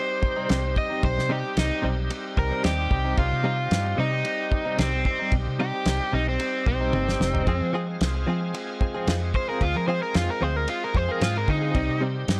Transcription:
Already playing: tonewheel organ G3 C4 D#4 G4, overdriven electric guitar C5
0.22 muted clean electric guitar stroke, kick
0.36 clean electric guitar C3 G3 C4 D#4
0.49 fingered electric bass C2, clean electric guitar C3 G3 C4 D#4, snare, ride bell
0.64 muted clean electric guitar stroke
0.76 overdriven electric guitar D#5, muted clean electric guitar stroke, kick
0.90 clean electric guitar G3 C4 D#4
1.03 fingered electric bass B1, overdriven electric guitar C5, kick, ride bell
1.17 fingered electric bass C3, muted clean electric guitar stroke, snare
1.29 clean electric guitar C3 G3 C4 D#4, overdriven electric guitar G4
1.44 muted clean electric guitar stroke
1.57 fingered electric bass C2, overdriven electric guitar D#4, snare, ride bell
1.71 muted clean electric guitar stroke
1.82 fingered electric bass B1, clean electric guitar C3 G3 C4 D#4
2.10 muted clean electric guitar stroke, ride bell
2.37 fingered electric bass C2, overdriven electric guitar A#4, muted clean electric guitar stroke, kick
2.51 clean electric guitar C3 G3 C4 D#4
2.63 fingered electric bass D#2, clean electric guitar C3 G3 C4 D#4, overdriven electric guitar G4, snare, ride bell
2.90 fingered electric bass C2, muted clean electric guitar stroke, kick
3.04 clean electric guitar G3 C4 D#4
3.17 fingered electric bass C2, tonewheel organ G3 C4 D#4 G4, overdriven electric guitar F4, kick, ride bell
3.31 fingered electric bass C3, muted clean electric guitar stroke
3.43 clean electric guitar C3 G3 C4 D#4
3.59 muted clean electric guitar stroke
3.71 fingered electric bass G2, snare, ride bell
3.85 muted clean electric guitar stroke
3.97 clean electric guitar C3 G3 C4 D#4, fingered electric bass C3, overdriven electric guitar D#4
4.25 muted clean electric guitar stroke, ride bell
4.51 muted clean electric guitar stroke, kick
4.65 clean electric guitar C3 G3 C4 D#4
4.77 fingered electric bass C2, clean electric guitar C3 G3 C4 D#4, overdriven electric guitar C4, snare, ride bell
4.92 muted clean electric guitar stroke
5.05 overdriven electric guitar C4, muted clean electric guitar stroke, kick
5.19 clean electric guitar G3 C4 D#4
5.32 fingered electric bass B1, kick, ride bell
5.47 fingered electric bass C3, muted clean electric guitar stroke
5.59 clean electric guitar C3 G3 C4 D#4, overdriven electric guitar G4
5.74 muted clean electric guitar stroke
5.86 fingered electric bass C2, snare, ride bell
6.01 muted clean electric guitar stroke
6.13 fingered electric bass B1, clean electric guitar C3 G3 C4 D#4, overdriven electric guitar D#4
6.27 overdriven electric guitar C4, muted clean electric guitar stroke
6.40 muted clean electric guitar stroke, ride bell
6.66 fingered electric bass B1, overdriven electric guitar C4, muted clean electric guitar stroke, kick
6.81 clean electric guitar C3 G3 C4 D#4
6.92 fingered electric bass G1, clean electric guitar C3 G3 C4 D#4, high tom
7.07 muted clean electric guitar stroke, snare
7.20 fingered electric bass F1, muted clean electric guitar stroke, snare
7.34 clean electric guitar G3 C4 D#4, floor tom
7.46 fingered electric bass F2, clean electric guitar F3 C4 F4 G#4, tonewheel organ G#3 C4 F4 G#4, kick, ride bell
7.61 fingered electric bass F3, muted clean electric guitar stroke
7.73 clean electric guitar F3 C4 F4 G#4
7.88 muted clean electric guitar stroke
8.01 fingered electric bass C2, snare, ride bell
8.15 muted clean electric guitar stroke
8.27 clean electric guitar F3 C4 F4 G#4, fingered electric bass F3
8.41 muted clean electric guitar stroke
8.54 muted clean electric guitar stroke, ride bell
8.81 muted clean electric guitar stroke, kick
8.95 clean electric guitar F3 C4 F4 G#4
9.06 fingered electric bass F2, clean electric guitar F3 C4 F4 G#4, snare, ride bell
9.22 muted clean electric guitar stroke
9.34 overdriven electric guitar C5, muted clean electric guitar stroke, kick
9.49 clean electric guitar C4 F4 G#4, overdriven electric guitar A#4
9.61 fingered electric bass D2, overdriven electric guitar F4, kick, ride bell
9.75 fingered electric bass F3, overdriven electric guitar A#4, muted clean electric guitar stroke
9.88 clean electric guitar F3 C4 F4 G#4, overdriven electric guitar C5
10.03 overdriven electric guitar A#4, muted clean electric guitar stroke
10.14 fingered electric bass F2, overdriven electric guitar F4, snare, ride bell
10.29 overdriven electric guitar A#4, muted clean electric guitar stroke
10.41 fingered electric bass D2, clean electric guitar F3 C4 F4 G#4, overdriven electric guitar C5
10.56 overdriven electric guitar A#4, muted clean electric guitar stroke
10.68 overdriven electric guitar F4, muted clean electric guitar stroke, ride bell
10.84 overdriven electric guitar A#4
10.95 fingered electric bass F2, overdriven electric guitar C5, muted clean electric guitar stroke, kick
11.09 clean electric guitar F3 C4 F4 G#4, overdriven electric guitar A#4
11.20 fingered electric bass G#2, clean electric guitar F3 C4 F4 G#4, overdriven electric guitar F4, snare, ride bell
11.36 overdriven electric guitar A#4, muted clean electric guitar stroke
11.48 fingered electric bass D3, overdriven electric guitar D#4, muted clean electric guitar stroke, kick
11.62 clean electric guitar C4 F4 G#4
11.74 fingered electric bass C2, clean electric guitar C3 G3 C4 D#4, tonewheel organ G3 C4 D#4 G4, kick, ride bell
11.88 fingered electric bass C3, muted clean electric guitar stroke
12.01 clean electric guitar C3 G3 C4 D#4
12.28 fingered electric bass G2, snare, ride bell

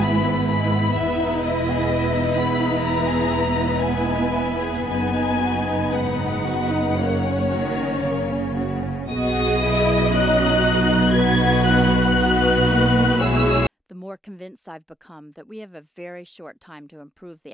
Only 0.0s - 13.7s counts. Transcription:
Already playing: double bass section G#1, cello section G#2, viola section B3, violin section B4
0.02 viola section E4, violin section E4 B5
0.27 violin section B3
0.49 violin section G#3 B5
0.75 violin section B3
0.96 double bass section E1, cello section E2, viola section B3, violin section B3 B4 E5
1.21 violin section D#4
1.44 violin section E4 D#5
1.70 violin section G#4
1.90 violin section E4
2.14 violin section D#4
2.36 violin section B3 B5
2.61 violin section D#4
2.84 violin section E4 A#5
3.08 violin section G#4
3.32 violin section E4
3.56 violin section D#4
3.79 violin section B3 G#5
4.04 violin section D#4
4.31 violin section E4
4.60 violin section G#4
4.87 double bass section F#1, cello section F#2, violin section B3 G#5, viola section D#4
5.14 violin section D#4
5.40 violin section F#4
5.67 violin section D#4
5.92 cello section G#2, violin section B3 F#5
6.18 violin section D#4
6.46 cello section F#2, violin section F#4
6.71 violin section D#4
6.98 viola section A#3 C#4, violin section A#3 C#5
7.24 violin section C#4
7.51 cello section D#3, violin section F#4
7.77 violin section C#4
8.04 cello section C#3, violin section A#3
8.30 violin section C#4
8.55 violin section F#4
8.82 violin section C#4
9.07 double bass section B1, cello section B2, viola section B3 G#4, violin section F#4 D#5 D#6
9.62 violin section E4
10.12 viola section C#4 F#4, violin section D#4 F#6
10.63 viola section D#4
11.12 viola section D#4, violin section F#4 B4 G#6
11.64 violin section F#6
12.17 viola section B3 D#4, violin section F#4 B4
12.68 viola section A#3
13.19 double bass section B1, cello section B2, viola section G#3 E4, violin section G#4 C#5 E6

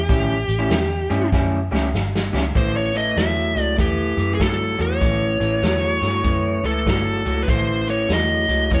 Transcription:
Already playing: lead electric guitar G4
0.09 fingered electric bass A1, clean electric guitar A2 G3 C#4 E4, kick, closed hi-hat
0.48 fingered electric bass A1, closed hi-hat
0.59 clean electric guitar A2 G3 C#4 E4
0.70 fingered electric bass E2, snare, closed hi-hat
1.10 fingered electric bass G2, clean electric guitar A2 G3 C#4 E4, closed hi-hat
1.32 fingered electric bass F#2, clean electric guitar A2 G3 C#4 E4, kick, snare
1.71 fingered electric bass C#2, clean electric guitar A2 G3 C#4 E4, snare
1.93 fingered electric bass G1, snare
2.15 snare
2.33 fingered electric bass C#2, clean electric guitar A2 G3 C#4 E4, snare
2.44 muted clean electric guitar stroke
2.55 fingered electric bass A1, clean electric guitar A2 E3, lead electric guitar C5, kick, closed hi-hat
2.77 lead electric guitar C#5
2.94 clean electric guitar A2 E3, lead electric guitar D#5, closed hi-hat
3.16 fingered electric bass E2, clean electric guitar A2 F#3, lead electric guitar E5, snare, closed hi-hat
3.55 fingered electric bass C#2, clean electric guitar A2 F#3, closed hi-hat
3.62 lead electric guitar D5
3.78 fingered electric bass E2, clean electric guitar A2 E3, lead electric guitar G4, kick, closed hi-hat
4.17 fingered electric bass F#2, clean electric guitar A2 E3, closed hi-hat
4.35 lead electric guitar G#4
4.39 fingered electric bass G2, clean electric guitar A2 F#3, lead electric guitar A4, kick, snare, closed hi-hat
4.78 fingered electric bass E2, clean electric guitar A2 F#3, lead electric guitar C#5, closed hi-hat
5.01 fingered electric bass A1, clean electric guitar A2 E3, kick, snare, closed hi-hat
5.40 fingered electric bass A1, clean electric guitar A2 E3, closed hi-hat
5.62 fingered electric bass E2, clean electric guitar A2 F#3, snare, closed hi-hat
6.02 fingered electric bass G2, clean electric guitar A2 F#3, snare, closed hi-hat
6.24 fingered electric bass F#2, clean electric guitar A2 E3, kick, closed hi-hat
6.63 fingered electric bass C#2, clean electric guitar A2 E3, lead electric guitar A4, closed hi-hat
6.86 fingered electric bass G1, clean electric guitar A2 F#3, kick, snare, closed hi-hat
7.25 fingered electric bass C#2, clean electric guitar A2 F#3, closed hi-hat
7.43 lead electric guitar B4
7.48 fingered electric bass A1, clean electric guitar A2 E3, lead electric guitar C5, kick, snare, closed hi-hat
7.87 clean electric guitar A2 E3, lead electric guitar C#5, closed hi-hat
8.09 fingered electric bass E2, clean electric guitar A2 F#3, snare, closed hi-hat
8.13 lead electric guitar D#5
8.48 fingered electric bass C#2, clean electric guitar A2 F#3, closed hi-hat
8.71 fingered electric bass E2, clean electric guitar A2 E3, lead electric guitar C#5, kick, closed hi-hat

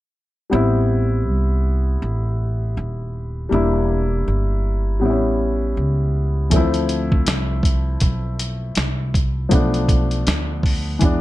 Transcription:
0.50 upright bass A1, upright piano G3 B3 C4
0.54 upright piano E4
1.27 upright bass C2
2.02 upright bass A1
2.77 upright bass D#1
3.49 upright bass E1, upright piano G3 A#3 D4
3.54 upright piano E4
4.28 upright bass G1
5.00 upright bass A1, upright piano G3 B3 C4
5.05 upright piano E4
5.10 upright piano C#4
5.77 upright bass C#2
6.50 upright bass D2, upright piano E3 A3 C4, kick, closed hi-hat
6.56 upright piano F3 E4
6.74 closed hi-hat
6.89 closed hi-hat
7.12 kick
7.27 upright bass C2, snare, closed hi-hat
7.63 kick, closed hi-hat
8.00 upright bass B1, kick, closed hi-hat
8.39 closed hi-hat
8.75 upright bass C2, snare, closed hi-hat
9.14 kick, closed hi-hat
9.49 upright bass B1, upright piano F3 A3 B3, kick, closed hi-hat
9.54 upright piano D4
9.74 closed hi-hat
9.89 kick, closed hi-hat
10.11 closed hi-hat
10.27 upright bass D2, snare, closed hi-hat
10.63 kick, open hi-hat
10.99 upright bass E2, upright piano E3 G#3 B3, kick, closed hi-hat
11.04 upright piano D4

